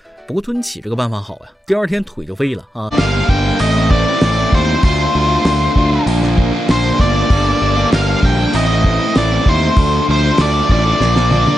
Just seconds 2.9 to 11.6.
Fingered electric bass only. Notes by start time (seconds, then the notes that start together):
2.99 G1
3.29 G1
3.60 A1
4.22 A1
4.53 D#2
4.84 D2
5.15 D2
5.45 D2
5.76 D2
6.06 A#1
6.69 A#1
7.00 G1
7.30 G1
7.61 G1
7.92 G1
8.23 A#1
8.54 A1
9.16 A1
9.46 D#2
9.77 D2
10.08 D2
10.39 D2
10.70 A1
11.00 A#1